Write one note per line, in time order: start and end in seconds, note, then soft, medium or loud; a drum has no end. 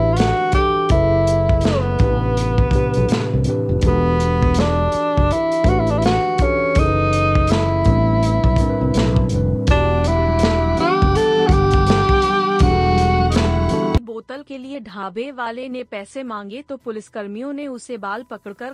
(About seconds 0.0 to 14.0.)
0.00 0.31 A1 medium
0.00 0.43 E3 medium
0.00 0.55 D4 medium
0.00 0.14 E4 medium
0.00 0.55 F#4 medium
0.00 0.56 G4 medium
0.00 0.57 A4 medium
0.00 0.45 B4 medium
0.13 0.19 F4 medium
0.13 closed hi-hat medium
0.17 0.54 F#4 medium
0.17 snare loud
0.52 0.85 E3 medium
0.52 0.86 D4 medium
0.52 0.86 F#4 medium
0.52 0.88 G4 medium
0.52 kick medium
0.52 closed hi-hat medium
0.56 0.87 G4 medium
0.56 0.87 A4 medium
0.89 1.96 F#1 medium
0.89 2.00 F#3 medium
0.89 2.01 E4 medium
0.89 1.66 E4 medium
0.89 2.01 G#4 medium
0.89 kick loud
0.89 closed hi-hat medium
0.93 2.02 A4 medium
0.93 2.02 B4 medium
1.27 closed hi-hat medium
1.49 kick medium
1.61 3.47 B3 medium
1.61 closed hi-hat medium
1.65 snare medium
1.99 2.64 A1 medium
1.99 2.62 A2 medium
1.99 2.63 E3 medium
1.99 2.09 B3 soft
1.99 2.64 D4 medium
1.99 2.64 G4 medium
1.99 kick medium
1.99 closed hi-hat soft
2.03 2.64 B4 medium
2.07 2.67 C3 medium
2.37 closed hi-hat medium
2.58 kick medium
2.71 3.35 A2 medium
2.71 3.36 C3 medium
2.71 3.36 E3 medium
2.71 3.37 D4 medium
2.71 muted fretless electric bass stroke soft
2.71 kick medium
2.71 closed hi-hat medium
2.75 3.37 G4 medium
2.75 3.38 B4 medium
2.94 3.09 B1 medium
2.94 closed hi-hat soft
3.09 snare loud
3.09 closed hi-hat medium
3.33 3.46 C2 medium
3.44 3.77 A2 medium
3.44 3.78 E3 medium
3.44 3.78 C4 medium
3.44 3.79 D4 medium
3.44 closed hi-hat medium
3.48 3.79 G4 medium
3.48 3.79 B4 medium
3.69 3.82 F1 medium
3.81 4.89 E1 medium
3.81 5.05 E3 medium
3.81 5.05 D4 medium
3.81 5.06 F#4 medium
3.81 5.06 G4 medium
3.81 kick loud
3.81 closed hi-hat medium
3.86 4.62 B3 medium
3.86 5.07 A4 medium
4.20 closed hi-hat medium
4.43 kick medium
4.54 closed hi-hat medium
4.59 5.34 D4 medium
4.59 snare medium
4.92 muted fretless electric bass stroke soft
4.92 closed hi-hat soft
5.17 5.30 F#1 medium
5.17 kick medium
5.31 5.70 E4 medium
5.31 closed hi-hat medium
5.52 closed hi-hat soft
5.64 6.17 A1 medium
5.64 6.29 E3 medium
5.64 6.30 D4 medium
5.64 kick medium
5.64 closed hi-hat medium
5.69 6.30 F#4 medium
5.69 5.81 F#4 medium
5.69 6.30 G4 medium
5.69 6.31 B4 medium
5.79 5.92 E4 medium
5.87 5.99 D4 medium
5.87 closed hi-hat soft
5.98 6.04 E4 medium
6.02 6.44 F#4 medium
6.02 snare medium
6.02 closed hi-hat medium
6.38 6.70 E3 medium
6.38 6.71 D4 medium
6.38 6.71 F#4 medium
6.38 6.72 G4 medium
6.38 kick medium
6.38 closed hi-hat medium
6.42 6.80 C#4 medium
6.42 6.72 A4 medium
6.75 7.82 F#1 medium
6.75 7.86 E3 medium
6.75 7.85 F#3 medium
6.75 7.86 C#4 medium
6.75 7.52 D#4 loud
6.75 7.86 G#4 medium
6.75 7.87 A4 medium
6.75 6.85 A#4 medium
6.75 kick medium
6.75 closed hi-hat medium
6.86 7.89 B4 medium
7.13 closed hi-hat medium
7.35 kick medium
7.47 9.33 E4 medium
7.47 closed hi-hat medium
7.52 snare medium
7.84 8.37 A1 medium
7.84 8.49 A2 medium
7.84 8.49 G3 medium
7.84 8.50 C4 medium
7.84 kick medium
7.84 closed hi-hat soft
7.89 8.50 D4 medium
7.89 8.51 B4 medium
8.23 closed hi-hat medium
8.44 8.57 B1 medium
8.44 kick medium
8.56 9.22 A2 medium
8.56 9.22 G3 medium
8.56 kick medium
8.56 closed hi-hat medium
8.61 9.23 C4 medium
8.61 9.23 D4 medium
8.61 8.69 A#4 medium
8.70 9.27 B4 medium
8.81 8.94 C2 medium
8.94 9.27 B1 medium
8.94 snare loud
8.94 closed hi-hat medium
9.16 kick medium
9.29 9.52 F1 medium
9.29 9.63 A2 medium
9.29 9.64 G3 medium
9.29 closed hi-hat medium
9.33 9.64 C4 medium
9.33 9.65 D4 medium
9.33 9.65 B4 medium
9.67 10.74 E1 medium
9.67 10.62 E3 medium
9.67 13.98 G3 medium
9.67 10.62 B3 medium
9.67 10.62 D4 medium
9.67 10.09 D4 medium
9.67 10.63 F#4 medium
9.67 13.98 F#5 medium
9.67 12.58 D6 medium
9.67 kick loud
9.67 closed hi-hat medium
9.72 10.64 G4 medium
10.04 closed hi-hat medium
10.04 muted conga soft
10.04 high conga soft
10.08 10.80 E4 medium
10.27 high conga medium
10.39 closed hi-hat medium
10.43 snare loud
10.64 high conga medium
10.76 11.24 E3 medium
10.76 11.25 B3 medium
10.76 11.26 D4 medium
10.76 11.18 G4 medium
10.76 11.26 F#5 medium
10.76 muted fretless electric bass stroke soft
10.76 closed hi-hat medium
10.76 muted conga soft
10.76 low conga medium
10.81 11.26 G4 medium
11.02 11.14 F#1 medium
11.02 kick medium
11.15 11.48 A4 loud
11.15 closed hi-hat medium
11.15 muted conga soft
11.37 12.41 E3 medium
11.37 12.41 B3 medium
11.37 12.42 D4 medium
11.37 12.42 F#5 medium
11.41 12.43 G4 medium
11.47 12.02 G1 medium
11.47 11.54 F#4 medium
11.47 kick loud
11.47 muted conga soft
11.47 high conga medium
11.51 12.62 G4 loud
11.51 closed hi-hat medium
11.71 kick medium
11.71 closed hi-hat soft
11.87 snare loud
11.87 closed hi-hat medium
12.09 kick medium
12.09 low conga medium
12.22 closed hi-hat medium
12.22 muted conga soft
12.22 high conga medium
12.59 13.67 E1 medium
12.59 13.54 E3 medium
12.59 13.55 B3 medium
12.59 13.56 D4 medium
12.59 13.26 F#4 loud
12.59 13.98 C#6 medium
12.59 kick loud
12.59 closed hi-hat medium
12.64 13.56 F#4 medium
12.64 12.71 G#4 medium
12.71 13.60 A4 medium
12.96 closed hi-hat medium
12.96 muted conga soft
12.96 high conga soft
13.18 high conga medium
13.30 13.37 D#4 medium
13.30 closed hi-hat medium
13.35 13.98 E4 medium
13.35 snare loud
13.56 high conga medium
13.69 13.98 E3 medium
13.69 13.98 B3 medium
13.69 13.98 D4 medium
13.69 13.98 F#4 medium
13.69 muted fretless electric bass stroke soft
13.69 closed hi-hat medium
13.69 muted conga soft
13.69 low conga medium
13.74 13.98 A4 medium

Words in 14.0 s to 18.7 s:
बोतल के लिए ढाबे वाले ने पैसे मांगे तो पुलिस कर्मियों ने उसे बाल पकड़कर